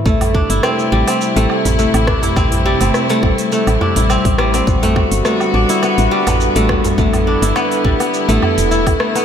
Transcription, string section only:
0.06 C3 G3 A3 E4
4.68 D3 B3 F#4
6.98 E4

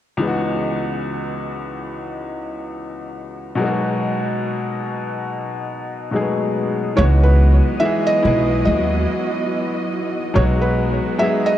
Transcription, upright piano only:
0.17 C#2 E3
0.21 G#3 B3 D#4
0.27 F#4
3.55 B2 F#3
3.60 G#3 A#3 D#4
3.65 B3 F#4
6.11 B2 F#3 G#3 A3
6.15 D#4 G#4
6.21 B3
6.96 E3 G#3 B3 D#4
7.01 F#4
7.80 E3 G#3 B3 D#4
7.85 G#4
8.23 G#3 B3 D#4 E4
8.27 G#4
10.34 F#3 G#3 B3 D#4
10.39 F#4
11.19 F#3 G#3 B3 D#4
11.24 G#4

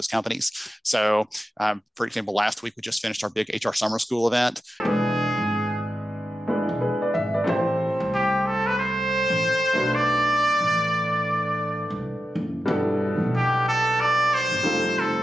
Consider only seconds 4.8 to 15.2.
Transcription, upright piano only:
4.83 G#3 B3 D4 E4
4.88 B4
6.47 G#3 B3 D4 E4 B4
6.81 G#4 B4
7.02 B4 D5
7.14 E5
7.34 B4 D5
7.44 A3 C4 E4 G4
7.49 C5
9.73 A3 B3 D4 F#4
9.78 B4
12.66 B2 G3 D4 E4
12.71 A4
14.63 G3 C4 D#4 F4 A4

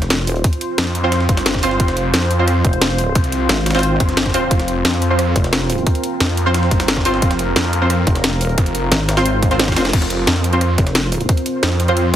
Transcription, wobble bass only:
Already playing: F1
2.65 F1
3.49 G#1
5.36 F1
8.07 F1
8.92 G#1
9.76 F1
10.78 F1

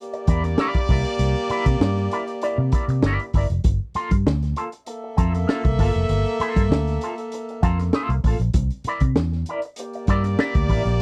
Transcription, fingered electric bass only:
0.28 E2
0.74 muted fingered electric bass stroke
0.89 C2
1.19 C2
1.50 muted fingered electric bass stroke
1.66 C3
1.80 G2
2.58 C3
2.88 C3
3.02 G1
3.34 G1
3.50 F1
3.64 G1
3.95 muted fingered electric bass stroke
4.11 G2
4.26 D2
5.18 F2
5.65 C2
5.79 G1
5.96 F1
6.09 G1
6.40 muted fingered electric bass stroke
6.56 G2
6.70 D2
7.63 F2
8.09 C2
8.24 A1
8.39 A#1
8.54 C2
8.85 muted fingered electric bass stroke
9.01 C3
9.16 E2
10.08 G2
10.55 D2
10.69 A1
10.85 A#1

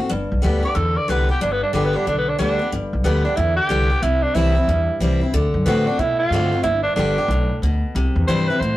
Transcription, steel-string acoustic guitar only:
0.01 C4
0.09 G2
0.42 D3 G3 B3 G4
0.63 B3 G4
0.75 D3
1.08 D3 G3 B3 G4
1.29 B3 G4
1.41 G2
1.73 D3 G3 B3 G4
1.93 B3 G4
2.07 D3
2.38 D3 G3 B3 G4
2.59 B3 G4
2.72 G2
3.04 D3 G3 B3 G4
3.25 B3 G4
3.37 D3
3.69 D3 G3 B3 G4
3.90 B3 G4
4.03 C3
4.35 E3 G3 C4 E4
4.55 C4 E4
4.69 G2
5.00 E3 G3 C4 E4
5.21 C4 E4
5.34 D3
5.66 D3 A3 C4 F#4
5.87 C4 F#4
5.99 A2
6.32 D3 A3 C4 F#4
6.52 C4 F#4
6.63 G2
6.96 D3 G3 B3 G4
7.18 B3 G4
7.31 A2
7.63 B2
7.96 C3
8.28 E3 G3 C4 E4
8.50 C4 E4
8.62 B2

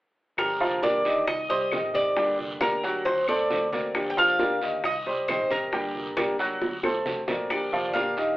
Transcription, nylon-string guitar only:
0.37 D3 F3 A#3 D4 G4
0.82 D3 F3 A#3 D4 G4
1.04 A#3 D4 G4
1.27 muted nylon-string guitar stroke
1.71 D#3 G3 C4 G4
1.94 D#3 G3 C4 G4
2.17 D3 G3 A#3 D4 G4
2.61 D3 G3 A#3 D4 G4
2.84 A#3 D4 G4
3.06 muted nylon-string guitar stroke
3.50 D3 A3 C4 F#4
3.73 A3 C4 F#4
3.95 D3 F3 A#3 D4 G4
4.39 D3 F3 A#3 D4 G4
4.61 A#3 D4 G4
4.84 muted nylon-string guitar stroke
5.29 D#3 G3 C4 G4
5.50 D#3 G3 C4 G4
5.72 D3 G3 A#3 D4 G4
6.16 D3 G3 A#3 D4 G4
6.39 A#3 D4 G4
6.61 muted nylon-string guitar stroke
7.05 D3 A3 C4 F#4
7.28 A3 C4 F#4
7.50 D3 F3 A#3 D4 G4
7.94 D3 F3 A#3 D4 G4
8.17 A#3 D4 G4

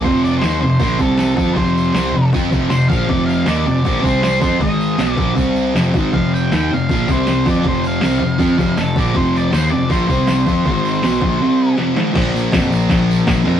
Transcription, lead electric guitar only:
0.04 C5
0.25 D5
0.39 C5
0.61 C5
1.01 A4
1.19 A4
1.37 A4
1.53 C5
2.70 C5
2.88 F5
3.09 D5
3.26 F5
3.48 D5
3.67 D5
4.04 C5
4.23 C5
4.41 C5
4.61 D#5
5.11 D5
6.13 F5
6.34 G5
6.56 G5
6.73 F5
7.11 C5
7.50 D5
7.68 C5
7.87 F5
8.80 A4
9.00 D5
9.16 C5
9.37 D5
9.53 C5
9.71 D5
9.91 C5

